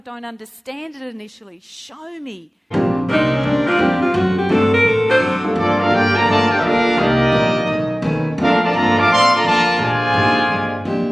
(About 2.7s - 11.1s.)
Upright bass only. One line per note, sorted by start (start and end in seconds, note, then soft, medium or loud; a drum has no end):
2.74 3.08 A#1 loud
3.09 3.43 C2 medium
3.43 3.78 D2 medium
3.79 4.00 F2 loud
4.01 muted upright bass stroke soft
4.14 4.48 F#2 loud
4.49 4.84 G2 loud
4.84 5.19 A2 medium
5.20 5.54 F#2 loud
5.55 5.90 G2 loud
5.91 6.25 G1 medium
6.26 6.60 G1 medium
6.61 6.82 D2 medium
6.84 muted upright bass stroke soft
6.97 7.31 C2 loud
7.32 7.66 A#1 loud
7.67 8.02 B1 medium
8.02 8.37 D#2 loud
8.38 8.72 F2 loud
8.73 9.07 G2 loud
9.08 9.43 A2 medium
9.44 9.78 F2 medium
9.79 10.13 A#2 loud
10.14 10.48 G#2 loud
10.49 10.83 G2 medium
10.85 11.11 F2 medium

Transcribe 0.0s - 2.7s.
don't understand it initially. Show me.